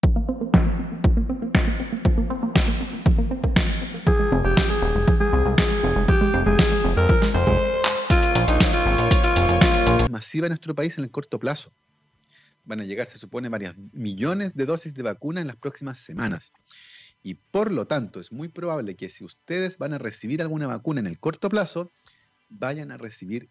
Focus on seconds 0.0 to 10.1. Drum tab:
HH |----------------|----------------|----------------|----------------|
CP |----------------|----------------|----------------|--------------x-|
SD |----o-------o---|----o-------o---|----o-------o---|----o----o------|
BD |o---o---o---o---|o---o---o--oo---|o---o---o---o---|o---o---o--o----|

HH |xxxxxx-xxxxxxxxx|
CP |----------------|
SD |----o-------o---|
BD |o---o---o---o---|